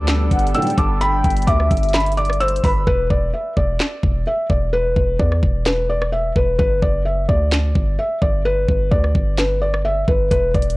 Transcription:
0.00 0.29 D2 loud
0.00 2.83 G3 medium
0.00 2.83 B3 medium
0.00 2.83 D4 medium
0.00 2.83 A4 medium
0.00 0.50 D6 medium
0.08 snare loud
0.08 clap loud
0.08 closed hi-hat medium
0.31 0.54 G1 loud
0.31 0.53 F#5 medium
0.31 kick loud
0.31 closed hi-hat medium
0.39 closed hi-hat medium
0.47 closed hi-hat medium
0.54 0.69 B1 loud
0.54 0.69 A2 loud
0.54 0.69 D3 loud
0.54 0.77 G5 medium
0.54 0.74 E6 medium
0.54 closed hi-hat medium
0.62 closed hi-hat medium
0.67 closed hi-hat soft
0.70 closed hi-hat medium
0.78 1.22 G1 loud
0.78 1.00 A5 medium
0.78 0.97 D6 medium
0.78 kick loud
0.78 closed hi-hat medium
1.01 1.45 G5 loud
1.01 1.45 B5 loud
1.01 closed hi-hat medium
1.24 1.47 G1 loud
1.24 kick medium
1.24 closed hi-hat medium
1.30 closed hi-hat medium
1.37 closed hi-hat medium
1.42 closed hi-hat medium
1.47 1.70 D2 loud
1.47 2.13 E5 medium
1.47 1.91 D6 medium
1.47 kick loud
1.47 closed hi-hat medium
1.60 cross-stick medium
1.71 2.60 G1 loud
1.71 kick medium
1.71 closed hi-hat medium
1.77 closed hi-hat medium
1.83 closed hi-hat medium
1.89 closed hi-hat soft
1.94 2.13 B5 medium
1.94 snare loud
1.94 clap loud
1.94 closed hi-hat medium
2.00 closed hi-hat medium
2.06 closed hi-hat medium
2.12 closed hi-hat medium
2.17 2.39 D5 medium
2.17 2.37 D6 medium
2.17 closed hi-hat soft
2.25 closed hi-hat medium
2.30 cross-stick loud
2.30 closed hi-hat medium
2.40 2.63 C5 medium
2.40 2.60 E6 medium
2.40 closed hi-hat medium
2.48 closed hi-hat medium
2.56 closed hi-hat medium
2.64 2.86 G1 loud
2.64 2.86 B4 medium
2.64 2.83 B5 medium
2.64 kick loud
2.64 open hi-hat medium
2.87 3.09 E1 loud
2.87 3.06 B4 loud
2.87 kick loud
3.10 3.33 E1 loud
3.10 3.30 D5 medium
3.10 kick medium
3.34 3.53 E5 medium
3.57 3.79 E1 loud
3.57 4.22 D5 medium
3.57 kick medium
3.80 snare loud
3.80 clap medium
4.03 4.26 E1 loud
4.03 kick loud
4.27 4.46 E5 medium
4.50 4.94 E1 loud
4.50 4.69 D5 medium
4.50 kick loud
4.73 5.17 B4 loud
4.96 5.19 E1 loud
4.96 kick medium
5.19 5.42 E2 loud
5.19 5.63 D5 medium
5.19 kick medium
5.32 cross-stick medium
5.43 6.32 E1 loud
5.43 kick medium
5.66 5.85 B4 medium
5.66 snare loud
5.66 clap loud
5.90 6.09 D5 medium
6.02 cross-stick loud
6.12 6.32 E5 medium
6.36 6.58 E1 loud
6.36 6.55 B4 medium
6.36 kick loud
6.59 6.81 G1 loud
6.59 6.78 B4 loud
6.59 kick loud
6.82 7.27 F#1 loud
6.82 7.02 D5 medium
6.82 kick medium
7.05 7.25 E5 medium
7.29 7.74 D2 loud
7.29 7.94 D5 medium
7.29 kick medium
7.52 snare loud
7.52 clap loud
7.75 7.98 G1 loud
7.75 kick loud
7.99 8.18 E5 medium
8.22 8.66 G1 loud
8.22 8.41 D5 medium
8.22 kick loud
8.45 8.89 B4 loud
8.68 8.91 G1 loud
8.68 kick medium
8.91 9.14 D2 loud
8.91 9.35 D5 medium
8.91 kick medium
9.04 cross-stick medium
9.15 10.04 G1 loud
9.15 kick medium
9.38 9.58 B4 medium
9.38 snare loud
9.38 clap loud
9.62 9.81 D5 medium
9.74 cross-stick loud
9.85 10.04 E5 medium
10.08 10.30 G1 loud
10.08 10.28 B4 medium
10.08 kick loud
10.31 10.54 E1 loud
10.31 10.50 B4 loud
10.31 kick loud
10.31 closed hi-hat medium
10.54 10.76 E1 loud
10.54 10.74 D5 medium
10.54 kick medium
10.54 closed hi-hat soft
10.62 closed hi-hat medium
10.70 closed hi-hat medium

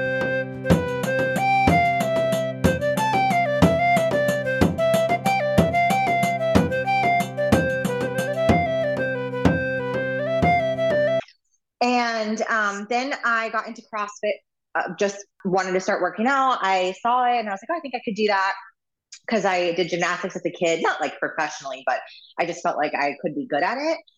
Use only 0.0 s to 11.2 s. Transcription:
0.00 0.70 C3 medium
0.00 0.71 G3 medium
0.00 0.41 C5 medium
0.05 frame drum soft
0.21 frame drum medium
0.54 frame drum soft
0.64 0.74 C5 medium
0.70 4.60 C3 medium
0.70 4.59 G3 medium
0.70 1.04 B4 medium
0.70 riq medium
0.70 frame drum medium
0.88 riq soft
1.03 1.40 C5 medium
1.03 riq medium
1.19 riq soft
1.19 frame drum medium
1.36 1.70 G5 loud
1.36 riq medium
1.67 1.93 F5 loud
1.67 riq medium
1.67 frame drum medium
1.85 riq soft
1.93 2.04 F5 medium
2.00 2.50 E5 loud
2.00 riq medium
2.16 riq soft
2.16 frame drum medium
2.32 riq medium
2.64 2.80 C5 medium
2.64 riq medium
2.64 frame drum medium
2.81 2.96 D5 loud
2.81 riq soft
2.97 3.15 A5 loud
2.97 riq medium
3.13 3.33 G5 loud
3.13 riq soft
3.13 frame drum medium
3.30 3.47 F5 medium
3.30 riq medium
3.46 3.62 D5 medium
3.62 3.81 E5 medium
3.62 riq medium
3.62 frame drum medium
3.79 3.98 F5 medium
3.96 4.11 E5 medium
3.96 riq medium
4.11 4.42 D5 medium
4.11 riq soft
4.11 frame drum medium
4.28 riq medium
4.28 frame drum soft
4.45 4.60 C5 medium
4.45 frame drum soft
4.61 8.47 C3 medium
4.61 8.47 G3 medium
4.61 riq medium
4.61 frame drum medium
4.78 5.08 E5 medium
4.78 riq soft
4.94 riq medium
5.09 5.15 F5 medium
5.09 riq soft
5.09 frame drum medium
5.24 5.42 G5 medium
5.24 riq medium
5.40 5.59 D5 medium
5.58 5.72 E5 medium
5.58 riq medium
5.58 frame drum medium
5.72 5.91 F5 medium
5.72 riq soft
5.90 6.09 G5 medium
5.90 riq medium
6.07 6.39 F5 medium
6.07 riq soft
6.07 frame drum medium
6.23 riq medium
6.39 6.57 E5 medium
6.55 6.70 B4 medium
6.55 riq medium
6.55 frame drum loud
6.70 6.85 C5 medium
6.70 riq soft
6.86 7.05 G5 loud
7.03 7.20 F5 medium
7.03 riq soft
7.03 frame drum medium
7.20 riq medium
7.37 7.52 D5 medium
7.52 7.83 C5 medium
7.52 riq medium
7.52 frame drum medium
7.70 riq soft
7.84 8.04 B4 medium
7.84 riq medium
7.84 frame drum soft
8.01 8.09 C5 medium
8.01 riq soft
8.01 frame drum medium
8.07 8.16 B4 medium
8.15 8.29 C5 medium
8.15 riq medium
8.28 8.35 D5 medium
8.33 8.52 E5 medium
8.33 riq soft
8.49 11.20 C3 medium
8.49 11.20 G3 medium
8.49 8.68 F5 medium
8.49 frame drum medium
8.66 8.85 E5 medium
8.66 frame drum soft
8.82 8.97 D5 medium
8.82 frame drum soft
8.97 9.17 C5 medium
8.97 frame drum medium
9.15 9.31 B4 medium
9.32 9.49 B4 medium
9.45 9.81 C5 medium
9.45 frame drum medium
9.62 frame drum soft
9.78 9.96 B4 medium
9.78 frame drum soft
9.94 10.21 C5 medium
9.94 frame drum medium
10.19 10.28 D5 medium
10.27 10.42 E5 medium
10.42 10.61 F5 medium
10.42 frame drum medium
10.58 10.76 E5 medium
10.58 frame drum soft
10.74 10.93 E5 medium
10.74 frame drum soft
10.90 11.09 D5 medium
10.90 frame drum medium
11.07 11.20 E5 medium

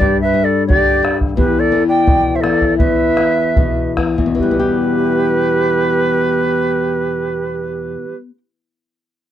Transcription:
0.00 1.34 G2 medium
0.00 0.21 G4 medium
0.00 0.20 D5 medium
0.00 bombo low medium
0.21 0.45 B4 medium
0.21 0.46 E5 medium
0.34 0.68 G3 medium
0.43 0.68 A4 medium
0.43 0.66 D5 medium
0.67 1.02 D3 medium
0.67 1.17 G4 medium
0.67 1.16 D5 medium
0.67 bombo low medium
1.03 1.37 G3 soft
1.03 bombo rim medium
1.21 bombo low medium
1.36 2.76 E2 medium
1.36 1.60 G4 medium
1.36 1.61 B4 medium
1.36 bombo low medium
1.59 1.83 A4 medium
1.59 1.84 D5 medium
1.72 2.06 E3 medium
1.88 2.37 D5 medium
1.88 2.37 G5 medium
2.07 2.42 B2 medium
2.07 bombo low medium
2.35 2.42 C5 soft
2.35 2.43 E5 medium
2.41 2.79 E3 medium
2.41 2.77 A4 medium
2.41 2.77 D5 medium
2.41 bombo rim medium
2.62 bombo low medium
2.78 4.17 E2 medium
2.78 3.92 B4 medium
2.78 3.92 E5 medium
2.78 bombo low medium
3.17 3.55 E3 soft
3.17 bombo rim medium
3.56 3.96 B2 medium
3.56 bombo low medium
3.97 4.33 E3 soft
3.97 bombo rim medium
3.97 bombo low soft
4.18 7.96 E2 medium
4.18 bombo low medium
4.26 8.04 B2 soft
4.35 8.12 E3 soft
4.35 8.16 G4 medium
4.35 8.16 B4 medium
4.39 8.20 G3 soft
4.39 bombo low medium
4.51 8.29 B3 soft
4.59 8.37 G4 medium

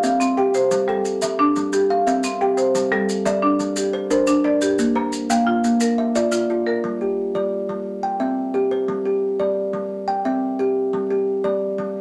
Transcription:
0.00 0.37 C4 medium
0.00 0.54 E5 medium
0.00 0.37 F5 medium
0.00 0.54 F5 medium
0.00 maracas medium
0.20 0.54 C4 medium
0.20 maracas medium
0.37 0.71 G4 medium
0.37 0.88 G5 medium
0.54 0.88 C5 medium
0.54 maracas medium
0.71 1.05 G3 medium
0.71 maracas medium
0.88 1.22 G3 medium
0.88 1.40 A4 medium
1.05 maracas medium
1.22 1.55 G3 medium
1.22 1.73 E5 medium
1.22 maracas medium
1.39 1.73 D4 medium
1.56 1.73 G3 medium
1.56 maracas soft
1.73 1.90 G4 medium
1.73 maracas medium
1.90 2.41 F5 medium
2.07 2.41 C4 medium
2.07 2.58 E5 medium
2.07 2.58 F5 medium
2.07 maracas medium
2.23 2.58 C4 medium
2.23 maracas medium
2.41 2.75 G4 medium
2.41 2.92 G5 medium
2.57 2.92 C5 medium
2.57 maracas medium
2.75 3.09 G3 medium
2.75 maracas medium
2.92 3.26 G3 medium
2.92 3.43 A4 medium
3.09 maracas medium
3.25 3.58 G3 medium
3.25 3.77 D5 medium
3.25 3.77 E5 medium
3.25 maracas medium
3.42 3.77 D4 medium
3.59 3.94 G3 medium
3.59 maracas medium
3.76 4.11 G4 medium
3.76 maracas medium
3.93 4.45 C5 medium
4.10 4.43 D4 medium
4.10 4.62 A#4 medium
4.10 4.62 C5 medium
4.10 maracas medium
4.27 4.61 D4 medium
4.27 maracas medium
4.44 4.78 D4 medium
4.44 4.96 D5 medium
4.61 4.96 G4 medium
4.61 maracas medium
4.78 5.13 A#3 medium
4.78 maracas medium
4.95 5.30 A#3 medium
4.95 5.47 C5 medium
5.12 maracas medium
5.30 5.63 A#3 medium
5.30 5.81 F5 medium
5.30 5.81 G5 medium
5.30 maracas medium
5.47 5.81 F4 medium
5.64 5.98 A#3 medium
5.64 maracas medium
5.80 6.15 A#4 medium
5.80 maracas medium
5.98 6.49 E5 medium
6.15 6.49 F4 medium
6.15 6.66 D5 medium
6.15 6.66 E5 medium
6.15 maracas medium
6.32 6.66 F4 medium
6.32 maracas medium
6.50 6.83 F4 medium
6.66 7.00 A#4 medium
6.84 7.18 G3 medium
7.01 7.52 G4 medium
7.35 7.68 G3 medium
7.35 7.86 D5 medium
7.69 7.86 G3 medium
8.03 8.54 G5 medium
8.20 8.54 C4 medium
8.20 8.71 E5 medium
8.54 8.88 G4 medium
8.71 9.05 C5 medium
8.88 9.22 G3 medium
9.05 9.56 G4 medium
9.40 9.72 G3 medium
9.40 9.90 D5 medium
9.73 9.90 G3 medium
10.08 10.59 G5 medium
10.25 10.59 C4 medium
10.25 10.76 E5 medium
10.59 10.93 G4 medium
10.93 11.27 G3 medium
11.10 11.61 G4 medium
11.44 11.77 G3 medium
11.44 11.95 D5 medium
11.78 12.01 G3 medium

